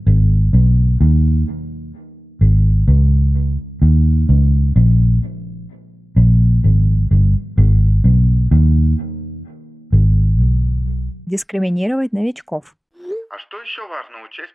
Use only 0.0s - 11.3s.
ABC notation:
X:1
M:4/4
L:1/16
Q:"Swing 16ths" 1/4=64
K:Abdor
V:1 name="Fingered electric bass" clef=bass
A,,,2 C,,2 E,,2 z4 A,,,2 D,,3 z | E,,2 D,,2 B,,,2 z4 B,,,2 A,,,2 =G,,, z | A,,,2 C,,2 E,,2 z4 A,,,2 C,,3 z |]